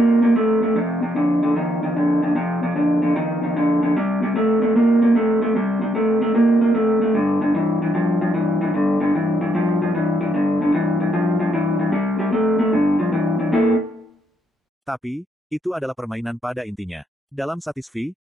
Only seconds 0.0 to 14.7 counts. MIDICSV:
0, 0, Header, 1, 2, 480
1, 0, Start_track
1, 0, Tempo, 398671
1, 915, Time_signature, 4, 2, 24, 8
1, 17693, End_track
2, 0, Start_track
2, 0, Title_t, "Clean electric guitar"
2, 0, Program_c, 0, 27
2, 0, Note_on_c, 0, 48, 72
2, 0, Note_on_c, 0, 58, 83
2, 241, Note_off_c, 0, 48, 0
2, 246, Note_off_c, 0, 58, 0
2, 267, Note_on_c, 0, 48, 72
2, 273, Note_on_c, 0, 58, 79
2, 414, Note_off_c, 0, 48, 0
2, 417, Note_off_c, 0, 58, 0
2, 429, Note_on_c, 0, 48, 74
2, 434, Note_on_c, 0, 57, 89
2, 721, Note_off_c, 0, 48, 0
2, 724, Note_off_c, 0, 57, 0
2, 746, Note_on_c, 0, 48, 65
2, 756, Note_on_c, 0, 57, 72
2, 894, Note_off_c, 0, 48, 0
2, 899, Note_off_c, 0, 57, 0
2, 909, Note_on_c, 0, 41, 84
2, 918, Note_on_c, 0, 48, 91
2, 1202, Note_off_c, 0, 41, 0
2, 1206, Note_off_c, 0, 48, 0
2, 1229, Note_on_c, 0, 41, 68
2, 1236, Note_on_c, 0, 48, 74
2, 1376, Note_off_c, 0, 41, 0
2, 1379, Note_off_c, 0, 48, 0
2, 1390, Note_on_c, 0, 41, 69
2, 1398, Note_on_c, 0, 50, 90
2, 1683, Note_off_c, 0, 41, 0
2, 1687, Note_off_c, 0, 50, 0
2, 1718, Note_on_c, 0, 41, 71
2, 1719, Note_on_c, 0, 50, 79
2, 1861, Note_off_c, 0, 41, 0
2, 1862, Note_off_c, 0, 50, 0
2, 1876, Note_on_c, 0, 41, 71
2, 1882, Note_on_c, 0, 51, 87
2, 2166, Note_off_c, 0, 41, 0
2, 2169, Note_off_c, 0, 51, 0
2, 2203, Note_on_c, 0, 41, 68
2, 2204, Note_on_c, 0, 51, 80
2, 2344, Note_off_c, 0, 41, 0
2, 2344, Note_off_c, 0, 51, 0
2, 2363, Note_on_c, 0, 41, 67
2, 2368, Note_on_c, 0, 50, 85
2, 2650, Note_off_c, 0, 41, 0
2, 2652, Note_off_c, 0, 50, 0
2, 2679, Note_on_c, 0, 41, 67
2, 2686, Note_on_c, 0, 50, 71
2, 2819, Note_off_c, 0, 41, 0
2, 2826, Note_off_c, 0, 50, 0
2, 2834, Note_on_c, 0, 41, 78
2, 2840, Note_on_c, 0, 48, 83
2, 3126, Note_off_c, 0, 41, 0
2, 3129, Note_off_c, 0, 48, 0
2, 3165, Note_on_c, 0, 41, 70
2, 3167, Note_on_c, 0, 48, 76
2, 3306, Note_off_c, 0, 41, 0
2, 3307, Note_off_c, 0, 48, 0
2, 3320, Note_on_c, 0, 41, 76
2, 3325, Note_on_c, 0, 50, 79
2, 3609, Note_off_c, 0, 41, 0
2, 3612, Note_off_c, 0, 50, 0
2, 3638, Note_on_c, 0, 41, 70
2, 3647, Note_on_c, 0, 50, 71
2, 3782, Note_off_c, 0, 41, 0
2, 3787, Note_off_c, 0, 50, 0
2, 3796, Note_on_c, 0, 41, 72
2, 3805, Note_on_c, 0, 51, 91
2, 4087, Note_off_c, 0, 41, 0
2, 4092, Note_off_c, 0, 51, 0
2, 4126, Note_on_c, 0, 41, 68
2, 4134, Note_on_c, 0, 51, 73
2, 4267, Note_off_c, 0, 41, 0
2, 4271, Note_off_c, 0, 51, 0
2, 4288, Note_on_c, 0, 41, 75
2, 4295, Note_on_c, 0, 50, 95
2, 4573, Note_off_c, 0, 41, 0
2, 4577, Note_off_c, 0, 50, 0
2, 4604, Note_on_c, 0, 41, 74
2, 4611, Note_on_c, 0, 50, 83
2, 4746, Note_off_c, 0, 41, 0
2, 4750, Note_off_c, 0, 50, 0
2, 4772, Note_on_c, 0, 48, 74
2, 4776, Note_on_c, 0, 55, 84
2, 5056, Note_off_c, 0, 48, 0
2, 5058, Note_off_c, 0, 55, 0
2, 5086, Note_on_c, 0, 48, 73
2, 5093, Note_on_c, 0, 55, 85
2, 5227, Note_off_c, 0, 48, 0
2, 5231, Note_off_c, 0, 55, 0
2, 5244, Note_on_c, 0, 48, 79
2, 5248, Note_on_c, 0, 57, 96
2, 5532, Note_off_c, 0, 48, 0
2, 5534, Note_off_c, 0, 57, 0
2, 5561, Note_on_c, 0, 48, 77
2, 5564, Note_on_c, 0, 57, 88
2, 5705, Note_off_c, 0, 48, 0
2, 5706, Note_off_c, 0, 57, 0
2, 5728, Note_on_c, 0, 48, 75
2, 5730, Note_on_c, 0, 58, 88
2, 6014, Note_off_c, 0, 48, 0
2, 6015, Note_off_c, 0, 58, 0
2, 6043, Note_on_c, 0, 48, 71
2, 6049, Note_on_c, 0, 58, 80
2, 6186, Note_off_c, 0, 48, 0
2, 6189, Note_off_c, 0, 58, 0
2, 6204, Note_on_c, 0, 48, 83
2, 6213, Note_on_c, 0, 57, 82
2, 6492, Note_off_c, 0, 48, 0
2, 6496, Note_off_c, 0, 57, 0
2, 6522, Note_on_c, 0, 48, 70
2, 6529, Note_on_c, 0, 57, 77
2, 6665, Note_off_c, 0, 48, 0
2, 6669, Note_off_c, 0, 57, 0
2, 6685, Note_on_c, 0, 48, 77
2, 6696, Note_on_c, 0, 55, 82
2, 6973, Note_off_c, 0, 48, 0
2, 6978, Note_off_c, 0, 55, 0
2, 7000, Note_on_c, 0, 48, 78
2, 7007, Note_on_c, 0, 55, 73
2, 7144, Note_off_c, 0, 48, 0
2, 7148, Note_off_c, 0, 55, 0
2, 7162, Note_on_c, 0, 48, 75
2, 7167, Note_on_c, 0, 57, 83
2, 7451, Note_off_c, 0, 48, 0
2, 7453, Note_off_c, 0, 57, 0
2, 7478, Note_on_c, 0, 48, 66
2, 7488, Note_on_c, 0, 57, 80
2, 7624, Note_off_c, 0, 48, 0
2, 7629, Note_off_c, 0, 57, 0
2, 7641, Note_on_c, 0, 48, 81
2, 7646, Note_on_c, 0, 58, 86
2, 7930, Note_off_c, 0, 48, 0
2, 7933, Note_off_c, 0, 58, 0
2, 7962, Note_on_c, 0, 48, 74
2, 7966, Note_on_c, 0, 58, 73
2, 8106, Note_off_c, 0, 48, 0
2, 8108, Note_off_c, 0, 58, 0
2, 8118, Note_on_c, 0, 48, 78
2, 8124, Note_on_c, 0, 57, 89
2, 8409, Note_off_c, 0, 48, 0
2, 8412, Note_off_c, 0, 57, 0
2, 8441, Note_on_c, 0, 48, 65
2, 8450, Note_on_c, 0, 57, 75
2, 8585, Note_off_c, 0, 48, 0
2, 8590, Note_off_c, 0, 57, 0
2, 8598, Note_on_c, 0, 43, 78
2, 8604, Note_on_c, 0, 50, 87
2, 8889, Note_off_c, 0, 43, 0
2, 8892, Note_off_c, 0, 50, 0
2, 8924, Note_on_c, 0, 43, 67
2, 8931, Note_on_c, 0, 50, 77
2, 9066, Note_off_c, 0, 43, 0
2, 9070, Note_off_c, 0, 50, 0
2, 9085, Note_on_c, 0, 43, 73
2, 9089, Note_on_c, 0, 52, 85
2, 9372, Note_off_c, 0, 43, 0
2, 9374, Note_off_c, 0, 52, 0
2, 9412, Note_on_c, 0, 43, 66
2, 9419, Note_on_c, 0, 52, 77
2, 9546, Note_off_c, 0, 43, 0
2, 9554, Note_off_c, 0, 52, 0
2, 9560, Note_on_c, 0, 43, 80
2, 9568, Note_on_c, 0, 53, 76
2, 9850, Note_off_c, 0, 43, 0
2, 9854, Note_off_c, 0, 53, 0
2, 9889, Note_on_c, 0, 43, 74
2, 9891, Note_on_c, 0, 53, 80
2, 10024, Note_off_c, 0, 43, 0
2, 10030, Note_off_c, 0, 53, 0
2, 10038, Note_on_c, 0, 43, 77
2, 10044, Note_on_c, 0, 52, 83
2, 10329, Note_off_c, 0, 43, 0
2, 10332, Note_off_c, 0, 52, 0
2, 10365, Note_on_c, 0, 43, 72
2, 10370, Note_on_c, 0, 52, 81
2, 10507, Note_off_c, 0, 43, 0
2, 10509, Note_off_c, 0, 52, 0
2, 10522, Note_on_c, 0, 43, 87
2, 10528, Note_on_c, 0, 50, 81
2, 10811, Note_off_c, 0, 43, 0
2, 10813, Note_off_c, 0, 50, 0
2, 10842, Note_on_c, 0, 43, 73
2, 10848, Note_on_c, 0, 50, 73
2, 10985, Note_off_c, 0, 43, 0
2, 10988, Note_off_c, 0, 50, 0
2, 11012, Note_on_c, 0, 43, 68
2, 11020, Note_on_c, 0, 52, 79
2, 11296, Note_off_c, 0, 43, 0
2, 11300, Note_off_c, 0, 52, 0
2, 11329, Note_on_c, 0, 43, 75
2, 11332, Note_on_c, 0, 52, 81
2, 11469, Note_off_c, 0, 43, 0
2, 11470, Note_off_c, 0, 52, 0
2, 11485, Note_on_c, 0, 43, 72
2, 11496, Note_on_c, 0, 53, 86
2, 11772, Note_off_c, 0, 43, 0
2, 11777, Note_off_c, 0, 53, 0
2, 11817, Note_on_c, 0, 43, 70
2, 11824, Note_on_c, 0, 53, 86
2, 11952, Note_off_c, 0, 43, 0
2, 11956, Note_off_c, 0, 53, 0
2, 11974, Note_on_c, 0, 43, 76
2, 11978, Note_on_c, 0, 52, 89
2, 12256, Note_off_c, 0, 43, 0
2, 12259, Note_off_c, 0, 52, 0
2, 12287, Note_on_c, 0, 43, 73
2, 12290, Note_on_c, 0, 52, 74
2, 12427, Note_off_c, 0, 43, 0
2, 12429, Note_off_c, 0, 52, 0
2, 12450, Note_on_c, 0, 43, 83
2, 12455, Note_on_c, 0, 50, 85
2, 12734, Note_off_c, 0, 43, 0
2, 12737, Note_off_c, 0, 50, 0
2, 12775, Note_on_c, 0, 43, 72
2, 12786, Note_on_c, 0, 50, 78
2, 12911, Note_off_c, 0, 43, 0
2, 12917, Note_off_c, 0, 50, 0
2, 12930, Note_on_c, 0, 43, 78
2, 12937, Note_on_c, 0, 52, 90
2, 13214, Note_off_c, 0, 43, 0
2, 13217, Note_off_c, 0, 52, 0
2, 13246, Note_on_c, 0, 43, 77
2, 13251, Note_on_c, 0, 52, 83
2, 13386, Note_off_c, 0, 43, 0
2, 13389, Note_off_c, 0, 52, 0
2, 13399, Note_on_c, 0, 43, 74
2, 13407, Note_on_c, 0, 53, 95
2, 13688, Note_off_c, 0, 43, 0
2, 13692, Note_off_c, 0, 53, 0
2, 13720, Note_on_c, 0, 43, 72
2, 13729, Note_on_c, 0, 53, 71
2, 13863, Note_off_c, 0, 43, 0
2, 13867, Note_off_c, 0, 53, 0
2, 13883, Note_on_c, 0, 43, 73
2, 13889, Note_on_c, 0, 52, 91
2, 14170, Note_off_c, 0, 43, 0
2, 14173, Note_off_c, 0, 52, 0
2, 14198, Note_on_c, 0, 43, 76
2, 14204, Note_on_c, 0, 52, 79
2, 14342, Note_off_c, 0, 43, 0
2, 14345, Note_off_c, 0, 52, 0
2, 14353, Note_on_c, 0, 48, 87
2, 14353, Note_on_c, 0, 55, 90
2, 14644, Note_off_c, 0, 48, 0
2, 14644, Note_off_c, 0, 55, 0
2, 14672, Note_on_c, 0, 48, 73
2, 14681, Note_on_c, 0, 55, 87
2, 14819, Note_off_c, 0, 48, 0
2, 14823, Note_off_c, 0, 55, 0
2, 14838, Note_on_c, 0, 48, 80
2, 14841, Note_on_c, 0, 57, 89
2, 15127, Note_off_c, 0, 48, 0
2, 15128, Note_off_c, 0, 57, 0
2, 15153, Note_on_c, 0, 48, 69
2, 15161, Note_on_c, 0, 57, 83
2, 15298, Note_off_c, 0, 48, 0
2, 15302, Note_off_c, 0, 57, 0
2, 15318, Note_on_c, 0, 43, 67
2, 15325, Note_on_c, 0, 50, 87
2, 15606, Note_off_c, 0, 43, 0
2, 15610, Note_off_c, 0, 50, 0
2, 15638, Note_on_c, 0, 43, 65
2, 15646, Note_on_c, 0, 53, 78
2, 15780, Note_off_c, 0, 43, 0
2, 15785, Note_off_c, 0, 53, 0
2, 15798, Note_on_c, 0, 43, 73
2, 15803, Note_on_c, 0, 52, 87
2, 16086, Note_off_c, 0, 43, 0
2, 16088, Note_off_c, 0, 52, 0
2, 16122, Note_on_c, 0, 43, 64
2, 16129, Note_on_c, 0, 52, 77
2, 16262, Note_off_c, 0, 43, 0
2, 16265, Note_off_c, 0, 52, 0
2, 16276, Note_on_c, 0, 48, 89
2, 16285, Note_on_c, 0, 58, 94
2, 16291, Note_on_c, 0, 64, 103
2, 16296, Note_on_c, 0, 69, 93
2, 16532, Note_off_c, 0, 48, 0
2, 16537, Note_off_c, 0, 58, 0
2, 16540, Note_off_c, 0, 64, 0
2, 16542, Note_off_c, 0, 69, 0
2, 17693, End_track
0, 0, End_of_file